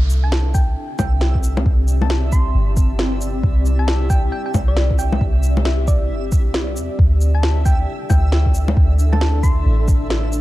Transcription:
Already playing: 808-style bass C2, ambient pad C4 D4 A4 E5, synth texture E4 E5
0.10 shaker
0.16 ambient pad G4
0.24 synth pluck A5
0.32 snare
0.49 ambient pad D5
0.54 synth pluck G5, kick, shaker
0.99 808-style bass C2, synth pluck G5, kick, low bongo, shaker
1.21 snare
1.35 kick
1.43 shaker
1.57 low bongo
1.66 808-style bass C2, kick
1.88 shaker
2.01 synth pluck A5, low bongo
2.10 snare
2.32 synth pluck C6, kick, shaker
2.55 808-style bass G1
2.77 kick, shaker
2.99 snare
3.21 shaker
3.43 808-style bass C2, kick
3.65 shaker
3.79 synth pluck A5
3.88 snare
4.10 synth pluck G5, kick, shaker
4.32 synth pluck G5
4.46 synth pluck G5
4.54 808-style bass C2, kick, low bongo, shaker
4.68 synth pluck D5
4.77 snare
4.90 kick
4.99 synth pluck G5, shaker
5.12 low bongo
5.21 808-style bass C2, kick
5.43 shaker
5.57 low bongo
5.65 synth pluck E5, snare
5.88 synth pluck D5, kick, shaker
6.10 808-style bass G1
6.32 808-style bass C2, kick, shaker
6.54 snare
6.77 808-style bass E2, shaker
6.99 808-style bass D2, ambient pad D4, kick
7.21 shaker
7.35 ambient pad A4, synth pluck A5
7.43 snare
7.65 synth pluck G5, kick, shaker
7.80 ambient pad D5
7.92 ambient pad E5
8.10 808-style bass D2, synth pluck G5, kick, low bongo, shaker
8.32 snare
8.46 kick
8.54 shaker
8.68 low bongo
8.77 808-style bass D2, kick
8.99 shaker
9.12 synth pluck A5, low bongo
9.21 snare
9.43 synth pluck C6, kick, shaker
9.66 808-style bass A1
9.88 kick, shaker
10.10 snare
10.32 shaker

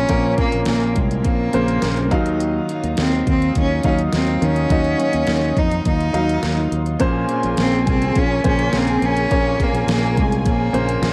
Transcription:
Already playing: grand piano C#3 A#3 G#4, cello C#4, analog synth pad A#4 F5 A#5 C6
0.09 fingered electric bass A#1, grand piano A#2 A#3 C4 A#4, steel-string acoustic guitar F3 C4 C#4 F4, kick, closed hi-hat
0.16 grand piano C#4
0.37 steel-string acoustic guitar F3 C4 C#4 F4, cello A#3, kick, closed hi-hat
0.52 fingered electric bass A#1, closed hi-hat
0.65 fingered electric bass A#1, steel-string acoustic guitar F3 C4 C#4 F4, cello A#3, snare, closed hi-hat
0.96 fingered electric bass C2, cello G#3, kick, closed hi-hat
1.11 closed hi-hat
1.24 fingered electric bass A#1, steel-string acoustic guitar F3 C4 C#4 F4, cello A#3, kick, closed hi-hat
1.53 fingered electric bass A#1, steel-string acoustic guitar A#2 F3 C4 C#4 F4, grand piano C#3 A#3 C5, closed hi-hat
1.68 closed hi-hat
1.82 fingered electric bass A#1, snare, closed hi-hat
1.97 steel-string acoustic guitar C4 C#4 F4, closed hi-hat
2.11 fingered electric bass D#2, steel-string acoustic guitar D#3 F#3 A#3 D#4 F4, grand piano D#3 F#3 D#4 F5, analog synth pad F#3 A#5 D#6, kick, closed hi-hat
2.26 closed hi-hat
2.40 closed hi-hat
2.68 steel-string acoustic guitar F#3 A#3 D#4 F4, closed hi-hat
2.84 fingered electric bass D#2, closed hi-hat
2.97 fingered electric bass D#2, steel-string acoustic guitar F#3 A#3 D#4 F4, snare, closed hi-hat
3.01 cello C4
3.27 fingered electric bass D#2, cello C4, kick, closed hi-hat
3.42 closed hi-hat
3.55 fingered electric bass D#2, steel-string acoustic guitar F#3 A#3 D#4 F4, kick, closed hi-hat
3.59 cello C#4
3.83 fingered electric bass D#2, steel-string acoustic guitar D#3 F#3 A#3 D#4 F4, grand piano F#3 D#4 F5, cello C#4, kick, closed hi-hat
3.99 closed hi-hat
4.13 fingered electric bass D#2, cello C4, snare, closed hi-hat
4.26 steel-string acoustic guitar A#3 D#4 F4, closed hi-hat
4.42 fingered electric bass D#2, grand piano D#3, cello C#4, analog synth pad C6, closed hi-hat
4.56 closed hi-hat
4.68 fingered electric bass D#2, steel-string acoustic guitar F#3 A#3 D#4 F4, grand piano D#4 F#4 D#5, kick, closed hi-hat
4.84 closed hi-hat
4.97 steel-string acoustic guitar F#3 A#3 D#4 F4, closed hi-hat
5.13 fingered electric bass D#2, closed hi-hat
5.26 fingered electric bass D#2, steel-string acoustic guitar F#3 A#3 D#4 F4, snare, closed hi-hat
5.57 fingered electric bass F2, cello D#4, kick, closed hi-hat
5.72 closed hi-hat
5.84 fingered electric bass D#2, steel-string acoustic guitar F#3 A#3 D#4 F4, cello D#4, kick, closed hi-hat
6.00 closed hi-hat
6.13 fingered electric bass D#2, steel-string acoustic guitar D#3 F#3 A#3 D#4 F4, grand piano F#3 D#4 F5, closed hi-hat
6.29 closed hi-hat
6.43 fingered electric bass D#2, snare, closed hi-hat
6.56 steel-string acoustic guitar A#3 D#4 F4
6.72 fingered electric bass D#2, closed hi-hat
6.86 closed hi-hat
6.99 fingered electric bass A#1, grand piano A#2 A#3 C#4 C5, steel-string acoustic guitar F3 C4 C#4 F4, violin section G#4 G#5, analog synth pad A#4 A#5, kick, closed hi-hat
7.28 steel-string acoustic guitar F3 C4 C#4 F4, closed hi-hat
7.43 fingered electric bass A#1, closed hi-hat
7.57 fingered electric bass A#1, steel-string acoustic guitar F3 C4 C#4 F4, cello C4, snare, closed hi-hat
7.87 fingered electric bass C2, cello C4, kick, closed hi-hat
8.02 closed hi-hat
8.15 fingered electric bass A#1, steel-string acoustic guitar F3 C4 C#4 F4, cello C#4, kick, closed hi-hat
8.44 fingered electric bass A#1, steel-string acoustic guitar A#2 F3 C4 C#4 F4, grand piano C#3 A#3 C5, cello C#4, kick, closed hi-hat
8.59 closed hi-hat
8.73 fingered electric bass A#1, cello C4, snare, closed hi-hat
8.88 steel-string acoustic guitar C4 C#4 F4, closed hi-hat
9.02 fingered electric bass A#1, cello C#4, closed hi-hat
9.17 closed hi-hat
9.30 fingered electric bass A#1, grand piano A#2 A#3 C#4 C#5, steel-string acoustic guitar F3 C4 C#4 F4, kick, closed hi-hat
9.58 steel-string acoustic guitar F3 C4 C#4 F4, kick, closed hi-hat
9.64 cello A#3
9.73 fingered electric bass A#1, closed hi-hat
9.87 fingered electric bass A#1, steel-string acoustic guitar F3 C4 C#4 F4, snare, closed hi-hat
9.93 cello A#3
10.17 fingered electric bass C2, cello G#3, kick, closed hi-hat
10.32 closed hi-hat
10.45 fingered electric bass A#1, steel-string acoustic guitar F3 C4 C#4 F4, kick, closed hi-hat
10.49 cello A#3
10.73 fingered electric bass A#1, steel-string acoustic guitar A#2 F3 C4 C#4 F4, grand piano C#3 A#3 C5, closed hi-hat
10.89 closed hi-hat
11.02 fingered electric bass A#1, snare, closed hi-hat

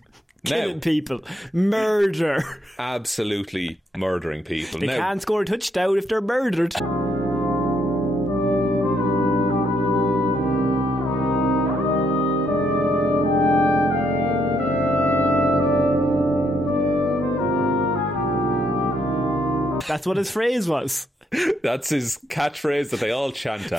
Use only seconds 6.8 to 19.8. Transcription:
Already playing: tuba C2
6.85 trombone F3, euphonium G#3, french horn section D4, trumpet section F4
8.27 tuba B1, euphonium G3, trombone G3, french horn section D4, trumpet section D5
8.83 trumpet section C5
8.96 euphonium G3, trombone G3, french horn section D4, trumpet section B4
9.49 trumpet section G4
9.65 euphonium G3, trombone G3, french horn section D4, trumpet section B4
10.33 tuba C2, trombone D#3, euphonium G3, french horn section C4, trumpet section G4
11.03 trombone D#3, euphonium G3, french horn section C4, trumpet section D#4
11.76 trombone D#3, euphonium G3, french horn section C4, trumpet section D#5
12.46 tuba F1, trombone D3, euphonium G#3, french horn section D4, trumpet section D5
13.24 trumpet section G5
13.90 trombone D3, euphonium G#3, french horn section D4, trumpet section F5
14.25 euphonium A#3
14.58 tuba F#1, trombone D3, euphonium C4, french horn section D4, trumpet section E5
15.60 trumpet section D5
16.66 tuba G1, trombone D3, euphonium B3, french horn section D4, trumpet section D5
17.06 french horn section D#4
17.20 trumpet section C5
17.36 tuba G#1, trombone C3, euphonium C4, french horn section F4, trumpet section A#4
17.95 trumpet section G#4
18.12 tuba B1, trombone D3, euphonium G3, french horn section F4, trumpet section G4
18.91 tuba C2, trombone D#3, euphonium G3, french horn section D#4, trumpet section F4
19.68 euphonium G3, trombone G3, trumpet section D#4
19.73 french horn section D#4

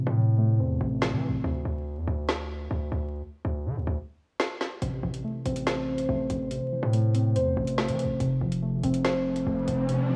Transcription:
Already playing: synth keys A2 C3 E3 A3 C4
0.07 808-style bass A2
0.17 synth keys E3
0.38 synth keys A3
0.60 808-style bass E2, synth keys C4
0.81 808-style bass A1
1.02 synth keys E3, snare
1.12 808-style bass E3
1.28 808-style bass A1
1.44 808-style bass D2
1.65 808-style bass D2
1.97 808-style bass E2
2.07 808-style bass D2
2.29 snare
2.71 808-style bass D2
2.92 808-style bass D2
3.45 808-style bass D2
3.66 808-style bass D3
3.76 808-style bass D2
3.87 808-style bass D2
4.40 snare
4.61 snare
4.82 808-style bass A1, synth keys C3, closed hi-hat
5.03 808-style bass A1, synth keys E3
5.14 closed hi-hat
5.24 synth keys A3
5.45 808-style bass A1, synth keys C4, closed hi-hat
5.56 closed hi-hat
5.67 synth keys C5, snare, closed hi-hat
5.98 closed hi-hat
6.09 808-style bass A1, synth keys A3
6.30 808-style bass A1, closed hi-hat
6.51 synth keys C3, closed hi-hat
6.72 synth keys E3
6.83 808-style bass A2
6.93 synth keys A3, closed hi-hat
7.14 synth keys C4, closed hi-hat
7.35 808-style bass E2, synth keys C5, closed hi-hat
7.57 808-style bass A1
7.67 closed hi-hat
7.78 synth keys A3, snare
7.88 808-style bass E3, closed hi-hat
7.99 closed hi-hat
8.04 808-style bass A1
8.20 808-style bass F1, synth keys C3, closed hi-hat, riser
8.41 808-style bass F1, synth keys F3
8.52 closed hi-hat
8.62 synth keys A3
8.73 808-style bass G1
8.83 808-style bass F1, synth keys C4, closed hi-hat
8.94 closed hi-hat
9.05 synth keys C5, snare, closed hi-hat
9.36 closed hi-hat
9.47 808-style bass F1, synth keys A3
9.68 808-style bass F1, closed hi-hat
9.89 synth keys C3, closed hi-hat
10.10 synth keys F3

